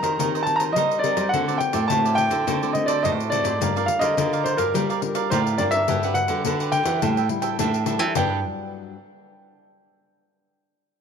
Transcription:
Already playing: D#3 C4 G4 A#4 A#5
0.03 D#3 A#4 C5 D#5, pandeiro
0.19 D#3 C4 D#4 G4 A#4 C5 D#5, pandeiro
0.35 A#4 C5 D#5, pandeiro
0.43 C4 G4 A5, muted cavaquinho stroke, pandeiro
0.47 A#4
0.56 D#5 A#5
0.60 A#4 C5, pandeiro
0.73 D#3 G3 D#4 D#5, pandeiro
0.77 A#4 C5 D#5
0.91 pandeiro
0.99 C4 D5
1.03 D#4 G4 A#4 C5 D#5, pandeiro
1.17 G3 A#4 C5 D#5, pandeiro
1.29 D3 A3 F#5
1.33 D3 C4 F#4 A4 C5 D5, pandeiro
1.48 A3 C4 F#4 A4 C5 D5, pandeiro
1.58 G5, muted cavaquinho stroke, pandeiro
1.73 A2 A4 C5 D5, pandeiro
1.88 A2 A3 C4 F#4 A4 C5 A5, pandeiro
1.92 F#4 D5
2.05 A4 C5 D5, pandeiro
2.15 G5, pandeiro
2.30 D3 A4 C5 D5, pandeiro
2.47 D3 A3 C4 F#4 A4 C5 D5, pandeiro
2.62 A3 C4 F#4 A4 C5 D5, pandeiro
2.73 A3 C4 F#4 D#5, muted cavaquinho stroke, pandeiro
2.86 A4 C5 D5, pandeiro
3.03 A2 F#4 A4 C5 D5 D#5, pandeiro
3.20 pandeiro
3.30 A3 C4 F#4 A4 C5 D5, pandeiro
3.44 G#2 A4 C5 D5, pandeiro
3.61 G2 G3 D4 F4 G4 A#4 D5 F5, pandeiro
3.76 D4 F4 A#4 D5 F5, pandeiro
3.86 F5, muted cavaquinho stroke, pandeiro
3.99 D3 A#4 D5 D#5 F5, pandeiro
4.17 D3 D4 F4 G4 A#4 D5 F5, pandeiro
4.33 A#4 D5 F5, pandeiro
4.44 C5, pandeiro
4.57 G2 A#4 D5 F5, pandeiro
4.74 G3 D4 F4 G4 A#4 D5 F5, pandeiro
4.90 A#4 D5 F5, pandeiro
5.02 D4 F4 A#4, muted cavaquinho stroke, pandeiro
5.15 A#4 D5 F5, pandeiro
5.30 A2 D3 G4 A#4 C5 D5 F5, pandeiro
5.47 pandeiro
5.58 G2 D4 F4 G4 A#4 D5 F5, pandeiro
5.71 A#4 D5 E5 F5, pandeiro
5.88 G2 G3 D4 F#4 G4 B4 F#5, pandeiro
6.03 D4 F#4 G4 B4 F#5, pandeiro
6.14 F#5, muted cavaquinho stroke, pandeiro
6.28 D3 G4 B4 F#5, pandeiro
6.45 D3 D4 F#4 G4 B4 F#5, pandeiro
6.60 G4 B4 F#5, pandeiro
6.72 G5, pandeiro
6.85 E3 G4 B4 F#5, pandeiro
7.02 A2 G3 D4 E4 A4 E5 G5, pandeiro
7.17 A4 E5 G5, pandeiro
7.29 G3 D4 E4, muted cavaquinho stroke, pandeiro
7.42 A4 E5 G5, pandeiro
7.59 A2 E3 D4 A4 E5 G5, pandeiro
7.74 pandeiro
7.86 G3 D4 E4 A4 E5 G5, pandeiro
7.99 E3 A4 E5 G5, pandeiro
8.15 G2 F#3 B3 D4 G4 B4 F#5 G5, pandeiro

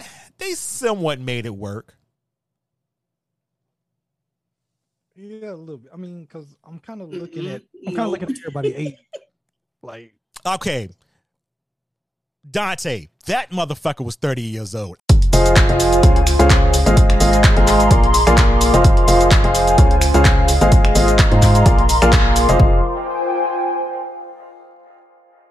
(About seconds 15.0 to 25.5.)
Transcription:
15.09 F4, kick, closed hi-hat, shaker
15.22 closed hi-hat
15.33 F1 F3 F4 G#4 C5 D#5 F5, open hi-hat, shaker
15.46 closed hi-hat, shaker
15.52 C5 G#5, closed hi-hat
15.56 kick, clap, shaker
15.69 F1 F3 F4 G#4 C5 D#5 F5, closed hi-hat
15.80 open hi-hat, shaker
15.93 closed hi-hat, shaker
16.03 C#2 C#3 C#4 F4 G#4 C5 C#5 F5, kick, closed hi-hat, shaker
16.16 closed hi-hat
16.27 finger snap, open hi-hat, shaker
16.33 G#4 D#5 F5
16.39 C#2 C#3 F4 G#4 C5 C#5 F5, closed hi-hat, shaker
16.50 kick, clap, closed hi-hat, shaker
16.74 open hi-hat, shaker
16.86 G#1 G#3 F4 G#4 C5 D#5 F5, closed hi-hat, shaker
16.97 kick, closed hi-hat, shaker
17.06 A#5 C6, finger snap, closed hi-hat
17.20 G#1 G#3 F4 G#4 C5 D#5 F5, open hi-hat, shaker
17.33 closed hi-hat, shaker
17.44 kick, clap, closed hi-hat, shaker
17.56 G#1 G#3 F4 G#4 C5 D#5 F5, closed hi-hat
17.67 clap, open hi-hat, shaker
17.80 closed hi-hat, shaker
17.91 A#1 A#3 F4 G#4 A#4 D5 F5, kick, closed hi-hat, shaker
18.04 closed hi-hat
18.10 D6
18.14 open hi-hat, shaker
18.26 A#1 A#3 F4 G#4 A#4 D5 F5, finger snap, closed hi-hat, shaker
18.38 kick, clap, closed hi-hat, shaker
18.61 open hi-hat, shaker
18.74 F1 F3 F4 G#4 C5 D#5 F5, closed hi-hat, shaker
18.84 F4, kick, closed hi-hat, shaker
18.97 closed hi-hat
19.08 F1 F3 F4 G#4 C5 D#5 F5, open hi-hat, shaker
19.21 closed hi-hat, shaker
19.27 G#5
19.31 kick, clap, closed hi-hat, shaker
19.44 F1 F3 F4 G#4 C5 D#5 F5, closed hi-hat
19.55 open hi-hat, shaker
19.67 closed hi-hat, shaker
19.78 C#2 C#3 C#4 F4 G#4 C5 C#5 F5, kick, closed hi-hat, shaker
19.91 closed hi-hat
20.01 G#4, finger snap, open hi-hat, shaker
20.08 D#5 F5
20.14 C#2 C#3 F4 G#4 C5 C#5 F5, closed hi-hat, shaker
20.25 kick, clap, closed hi-hat, shaker
20.48 open hi-hat, shaker
20.61 G#1 G#3 F4 G#4 C5 D#5 F5, closed hi-hat, shaker
20.72 kick, closed hi-hat, shaker
20.85 finger snap, closed hi-hat
20.95 G#1 G#3 F4 G#4 C5 D#5 F5, open hi-hat, shaker
21.02 A#5 C6
21.08 closed hi-hat, shaker
21.19 kick, clap, closed hi-hat, shaker
21.32 G#2 G#3 F4 G#4 C5 D#5 F5, closed hi-hat
21.42 kick, clap, open hi-hat, shaker
21.55 closed hi-hat, shaker
21.66 A#1 A#3 F4 G#4 A#4 D5 F5, kick, closed hi-hat, shaker
21.77 F5, closed hi-hat
21.89 open hi-hat, shaker
22.02 A#1 A#3 F4 G#4 A#4 D5 F5, finger snap, closed hi-hat, shaker
22.08 D6
22.13 kick, clap, closed hi-hat, shaker
22.36 open hi-hat, shaker
22.49 F1 F3 F4 G#4 C5 D#5 F5, closed hi-hat, shaker
22.59 F1 F4 G#4 C5 D#5 F5, kick
22.67 C5
22.74 G5
22.81 G#5

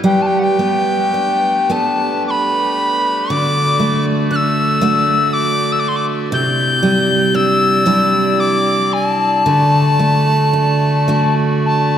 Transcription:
Already playing: G3 B3 E4
0.04 G3 A3 G4 B4 G5
0.22 A5
0.26 G5
0.39 F#5
0.43 G5
0.59 B3
1.14 D4
1.70 B3 D4 A4 A5
2.27 B5 D6
3.30 D3 F#4 D5 D6
3.80 A3
4.31 D4 F#6
4.36 E6
4.81 A3 D4 F#4
5.33 D6
5.72 E6
5.80 D6
5.88 C6
5.96 D6
6.32 C3 C4 E4 G6
6.83 G3
7.34 D4 E6
7.86 G3 D4 E4
8.40 D6
8.93 G#5
9.07 A5
9.46 D3 A3 F#4 D5
9.99 A3
10.53 D4
11.08 A3 D4 F#4
11.66 A5

